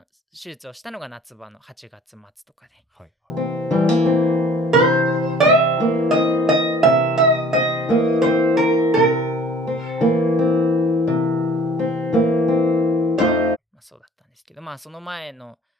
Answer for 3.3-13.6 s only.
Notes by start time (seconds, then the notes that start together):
Already playing: C3 E3 A#3 E4
3.37 C4
3.71 E3 G3
3.89 A#3
4.06 C4
4.73 C3 C5
5.40 E5
5.45 C4
5.80 E3 A#3
6.11 D#5
6.15 C4
6.49 D#5
6.83 C3 E5
7.18 D#5
7.53 C4 D#5
7.89 E3 A#3
8.22 C4 C5
8.57 A#4
8.94 C3 A#4
9.67 C4
9.83 A4
10.01 E3 A#3
10.39 C4
11.07 C3
11.79 C4
12.13 E3 A#3
12.48 C4
13.18 F2 F3 A3 D#4 F4 C5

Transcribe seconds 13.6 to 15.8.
まあ、そうだったんですけどまあその前の